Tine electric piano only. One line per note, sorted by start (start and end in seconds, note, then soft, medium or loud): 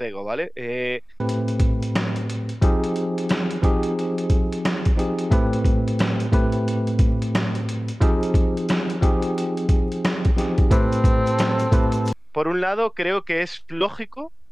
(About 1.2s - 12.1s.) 1.20 2.51 A2 medium
1.20 2.52 A3 medium
1.20 2.52 C4 medium
1.20 2.52 G4 medium
1.20 2.52 B4 loud
2.61 3.57 F3 medium
2.61 3.57 C4 medium
2.61 3.57 D#4 medium
2.61 3.58 G4 medium
2.61 3.58 G#4 loud
3.62 4.89 F3 medium
3.62 4.90 C4 medium
3.62 4.90 D#4 medium
3.62 4.90 G4 medium
3.62 4.90 G#4 loud
4.97 5.29 F3 medium
4.97 5.29 C4 medium
4.97 5.30 D#4 medium
4.97 5.30 G4 medium
4.97 5.30 G#4 medium
5.31 6.26 A2 loud
5.31 6.26 A3 medium
5.31 6.27 C4 medium
5.31 6.27 G4 medium
5.31 6.27 B4 loud
6.32 7.90 A2 medium
6.32 7.91 A3 medium
6.32 7.91 C4 medium
6.32 7.91 G4 medium
6.32 7.92 B4 loud
8.00 8.96 F3 loud
8.00 8.96 C4 medium
8.00 8.97 D#4 medium
8.00 8.97 G4 medium
8.00 8.97 G#4 loud
9.01 10.29 F3 medium
9.01 10.29 C4 medium
9.01 10.29 D#4 medium
9.01 10.29 G4 medium
9.01 10.30 G#4 loud
10.36 10.69 F3 medium
10.36 10.69 C4 medium
10.36 10.69 D#4 medium
10.36 10.69 G4 medium
10.36 10.70 G#4 medium
10.70 11.65 A2 loud
10.70 11.66 A3 medium
10.70 11.66 C4 medium
10.70 11.66 G4 medium
10.70 11.67 B4 loud
11.71 12.13 A2 medium
11.71 12.13 A3 medium
11.71 12.13 C4 medium
11.71 12.13 G4 medium
11.71 12.13 B4 loud